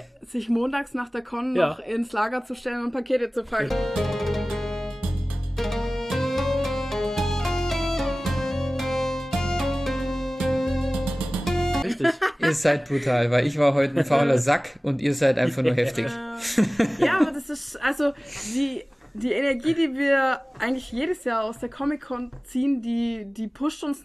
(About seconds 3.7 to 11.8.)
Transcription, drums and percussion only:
3.96 riq medium
4.50 riq soft
4.90 riq soft
5.03 riq medium
5.17 riq soft
5.30 riq soft
5.43 riq soft
5.57 riq soft
6.10 riq medium
6.64 riq soft
7.04 riq soft
7.18 riq medium
7.31 riq soft
7.45 riq soft
7.58 riq soft
7.72 riq soft
8.26 riq medium
8.79 riq medium
9.20 riq soft
9.33 riq medium
9.59 riq soft
9.74 riq soft
10.00 riq soft
10.40 riq medium
10.68 riq soft
10.81 riq soft
10.94 riq medium
11.07 riq medium
11.21 riq medium
11.34 riq medium
11.47 riq medium
11.61 riq soft
11.74 riq soft

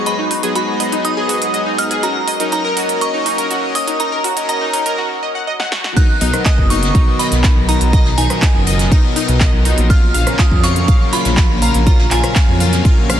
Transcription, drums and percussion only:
0.06 closed hi-hat medium
0.31 open hi-hat loud
0.43 closed hi-hat medium
0.55 closed hi-hat medium
0.80 open hi-hat loud
0.92 closed hi-hat medium
1.05 closed hi-hat medium
1.29 open hi-hat loud
1.42 closed hi-hat medium
1.54 closed hi-hat medium
1.78 open hi-hat loud
1.91 closed hi-hat medium
2.03 closed hi-hat medium
2.28 open hi-hat loud
2.40 closed hi-hat medium
2.52 closed hi-hat medium
2.77 open hi-hat loud
2.89 closed hi-hat medium
3.01 closed hi-hat medium
3.26 open hi-hat loud
3.38 closed hi-hat medium
3.51 closed hi-hat medium
3.75 open hi-hat loud
3.88 closed hi-hat medium
4.00 closed hi-hat medium
4.24 open hi-hat loud
4.37 closed hi-hat medium
4.49 closed hi-hat medium
4.74 open hi-hat loud
4.86 closed hi-hat medium
5.60 snare medium
5.72 snare medium
5.84 snare medium
5.96 kick loud
5.96 closed hi-hat medium
5.96 ride medium
6.21 open hi-hat loud
6.21 ride medium
6.34 cross-stick medium
6.34 closed hi-hat medium
6.45 kick loud
6.45 snare loud
6.45 clap loud
6.45 closed hi-hat medium
6.45 ride medium
6.58 kick medium
6.70 open hi-hat loud
6.70 ride medium
6.83 snare soft
6.83 closed hi-hat medium
6.94 kick loud
6.94 closed hi-hat medium
6.94 ride loud
7.19 snare medium
7.19 open hi-hat loud
7.19 ride medium
7.32 snare soft
7.32 closed hi-hat medium
7.44 kick loud
7.44 snare loud
7.44 clap loud
7.44 closed hi-hat medium
7.44 ride medium
7.69 open hi-hat loud
7.69 ride medium
7.81 closed hi-hat medium
7.93 kick loud
7.93 closed hi-hat medium
7.93 ride loud
8.05 snare soft
8.17 open hi-hat loud
8.17 ride medium
8.30 cross-stick medium
8.30 closed hi-hat medium
8.42 kick loud
8.42 snare loud
8.42 clap loud
8.42 closed hi-hat medium
8.42 ride loud
8.55 ride soft
8.66 open hi-hat loud
8.66 ride medium
8.79 snare soft
8.79 closed hi-hat medium
8.91 kick loud
8.91 closed hi-hat medium
8.91 ride loud
9.16 open hi-hat loud
9.16 ride medium
9.28 closed hi-hat medium
9.40 kick loud
9.40 snare loud
9.40 clap loud
9.40 closed hi-hat medium
9.65 open hi-hat loud
9.65 ride medium
9.78 closed hi-hat medium
9.90 kick loud
9.90 closed hi-hat medium
9.90 ride medium
10.14 open hi-hat loud
10.14 ride medium
10.27 cross-stick medium
10.27 closed hi-hat medium
10.39 kick loud
10.39 snare loud
10.39 clap loud
10.39 closed hi-hat medium
10.39 ride medium
10.51 kick medium
10.63 snare loud
10.63 open hi-hat loud
10.63 ride medium
10.76 closed hi-hat medium
10.88 kick loud
10.88 closed hi-hat medium
10.88 ride medium
11.13 snare medium
11.13 open hi-hat loud
11.13 ride medium
11.25 snare soft
11.25 closed hi-hat medium
11.37 kick loud
11.37 snare loud
11.37 clap loud
11.37 closed hi-hat soft
11.37 ride medium
11.62 open hi-hat loud
11.62 ride medium
11.74 closed hi-hat medium
11.87 kick loud
11.87 closed hi-hat medium
11.87 ride medium
11.99 snare soft
12.11 clap medium
12.11 open hi-hat loud
12.11 ride medium
12.24 cross-stick medium
12.24 closed hi-hat medium
12.36 kick loud
12.36 snare loud
12.36 clap loud
12.36 closed hi-hat medium
12.36 ride loud
12.48 ride soft
12.60 open hi-hat loud
12.60 ride medium
12.73 snare soft
12.73 closed hi-hat medium
12.85 kick loud
12.85 closed hi-hat soft
12.85 ride medium
13.09 cross-stick medium
13.09 open hi-hat loud
13.09 ride medium

